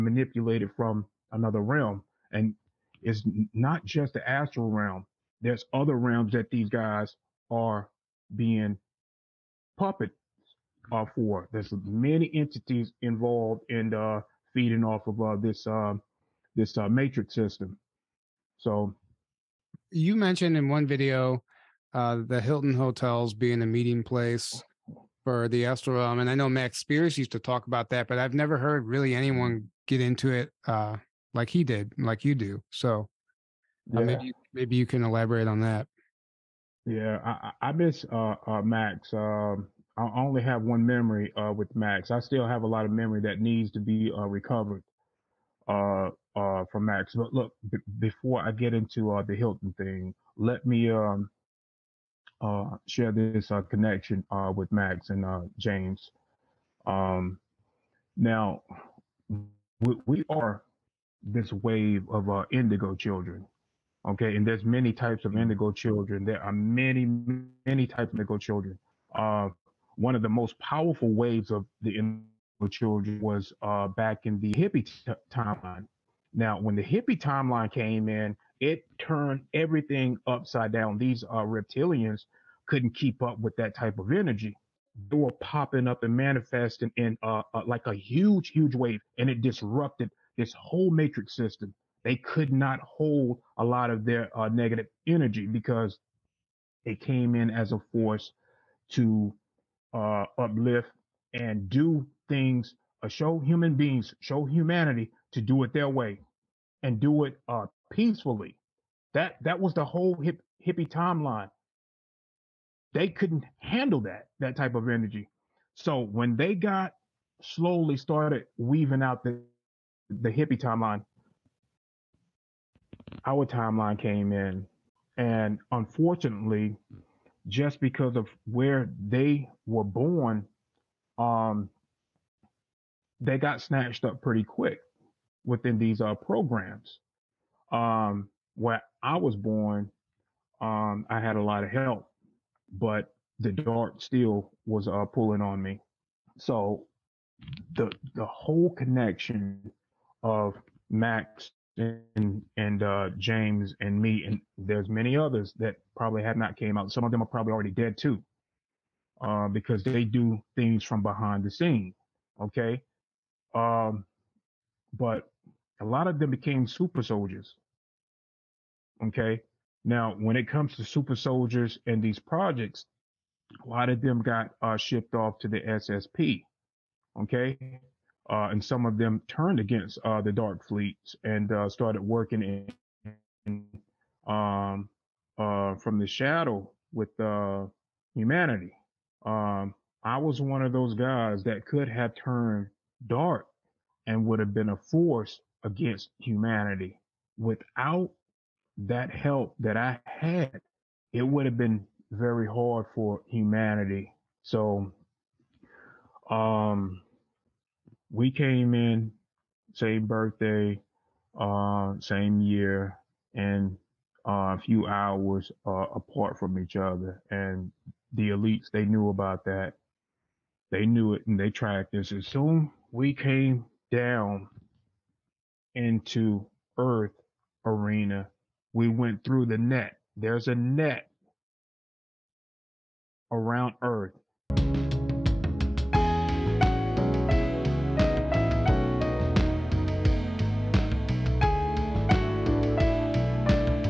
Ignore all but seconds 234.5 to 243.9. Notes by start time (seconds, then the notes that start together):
Already playing: E3 G#3 C#4 E4 E5
234.57 C#2, kick, snare, closed hi-hat
234.74 snare
234.91 closed hi-hat, high tom
235.09 high tom
235.26 kick, closed hi-hat, mid tom
235.44 mid tom
235.60 closed hi-hat, floor tom
235.77 closed hi-hat, floor tom
235.93 E2 E3 B3 C#4 F#4 G#4 G#5, kick, crash, ride
236.29 floor tom, ride
236.46 A1, snare
236.61 F#4 F#5, kick, snare, clap, ride
236.97 B1 F#3 G#3 C#4, floor tom, ride
237.14 ride
237.29 E4 E5, kick, ride
237.65 C#2, ride
237.97 D#4 D#5, kick, snare, clap, ride
238.17 floor tom
238.32 A1 E4 E5, ride
238.51 floor tom, ride
238.66 B1 D#3 A3 C#4 D#4 F#4 F#5, kick, ride
239.01 D#4 D#5, floor tom, ride
239.20 E1, snare
239.36 kick, snare, clap, ride
239.72 F#1, floor tom, ride
239.88 ride
240.05 kick, ride
240.39 G#1, ride
240.74 kick, snare, clap, ride
240.92 floor tom
241.09 B1, ride
241.26 floor tom, ride
241.41 D2 D4 E4 G#4 G#5, kick, ride
241.77 floor tom, ride
241.95 G#1, snare
242.09 F#4 F#5, kick, snare, clap, ride
242.45 A1 E3 A3 D4, floor tom, ride
242.63 ride
242.77 E5, kick, ride
242.82 E4
243.14 B1, ride
243.46 D5, kick, snare, ride
243.50 D4, clap
243.67 floor tom
243.84 G#1, ride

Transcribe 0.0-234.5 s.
manipulated from another realm. And it's not just the astral realm there's other realms that these guys are being puppets uh, for. There's many entities involved in uh, feeding off of uh, this uh, this uh, matrix system. So, you mentioned in one video uh, the Hilton hotels being a meeting place for the astral realm, and I know Max Spiers used to talk about that, but I've never heard really anyone get into it like he did, like you do. So, yeah. maybe maybe you can elaborate on that. Yeah, I, I miss uh, uh, Max. Um, I only have one memory uh, with Max. I still have a lot of memory that needs to be uh, recovered. Uh, uh, from Max. But look, b- before I get into the Hilton thing, let me um, share this connection with Max and James. Um, now, we, we, are this wave of indigo children. Okay, and there's many types of indigo children. There are many, many types of indigo children. Uh, one of the most powerful waves of the indigo children was uh, back in the hippie t- timeline. Now, when the hippie timeline came in, it turned everything upside down. These uh, reptilians couldn't keep up with that type of energy. They were popping up and manifesting in uh, uh, like a huge, huge wave, and it disrupted this whole matrix system. They could not hold a lot of their uh, negative energy because it came in as a force to uh, uplift and do things, uh, show human beings, show humanity to do it their way and do it uh, peacefully. That that was the whole hip, hippie timeline. They couldn't handle that that type of energy. So when they got slowly started weaving out the the hippie timeline, our timeline came in, and unfortunately, just because of where they were born, um, they got snatched up pretty quick within these uh, programs. Um, where I was born, um, I had a lot of help, but the dark still was uh, pulling on me. So the the whole connection of Max and and uh, James and me and there's many others that probably have not came out. Some of them are probably already dead too, uh, because they do things from behind the scene. Okay, um, but a lot of them became super soldiers. Okay. Now, when it comes to super soldiers and these projects, a lot of them got uh, shipped off to the SSP. Okay. Uh, and some of them turned against uh, the dark fleets and uh, started working in, um, uh, from the shadow with uh, humanity. Um, I was one of those guys that could have turned dark and would have been a force against humanity. Without that help that I had, it would have been very hard for humanity. So, um, we came in same birthday, uh, same year and uh, a few hours uh, apart from each other. And the elites, they knew about that. They knew it and they tracked us. As soon we came down into Earth arena, we went through the net. There's a net around Earth.